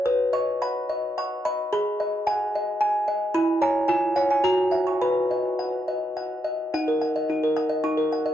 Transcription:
\new Staff \with { instrumentName = "Music box" } { \time 3/4 \key b \major \tempo 4 = 108 << { dis'''8 cis'''8 b''4 cis'''8 b''8 | b''4 fis''4 gis''4 | b''8 ais''8 gis''8 fis''16 gis''16 ais''8. cis'''16 | b''2~ b''8 r8 |
fis''4. dis'''8 cis'''4 | } \\ { b'8 dis''8 fis''8 dis''8 fis''8 dis''8 | gis'8 dis''8 gis''8 dis''8. r16 dis''8 | e'8 <cis'' gis''>8 eis'8 <cis'' gis''>8 fis'8 <e'' fis''>8 | b'8 dis''8 fis''8 dis''8 fis''8 dis''8 |
dis'16 ais'16 fis''16 dis''16 dis'16 ais'16 fis''16 dis''16 dis'16 ais'16 fis''16 dis''16 | } >> }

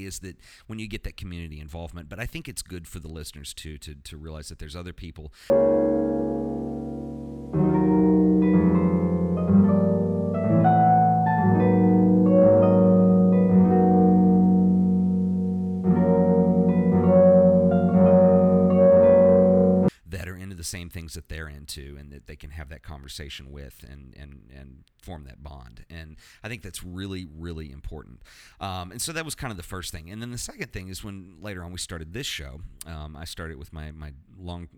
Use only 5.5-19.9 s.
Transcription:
<<
  \new Staff \with { instrumentName = "Harp" } { \time 6/8 \key fis \major \tempo 4. = 58 <gis' b' cis'' dis''>2. | ais'4 b'8 c''4 dis''8 | d''4 e''8 fis''4 a''8 | b'4 cis''8 dis''4 b'8 |
fis'2. | ais'4 b'8 cis''4 eis''16 cis''16 | dis''4 cis''8 b'4. | }
  \new Staff \with { instrumentName = "Harp" } { \time 6/8 \key fis \major <cis, gis ais cis' dis' eis'>2. | <dis, fis dis' eis'>4. <f, aes c' g'>4. | <g, g bes a'>4. <a, e c' b'>4. | <gis, fis ais dis'>4. <gis, fis ais cis'>4. |
<fis, fis ais dis'>2. | <fis, eis ais cis'>4. <fis, eis ais cis'>4. | <fis, gis ais cis'>4. <fis, gis ais cis'>4. | }
>>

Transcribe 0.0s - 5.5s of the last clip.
is that when you get that community involvement but i think it's good for the listeners too to, to realize that there's other people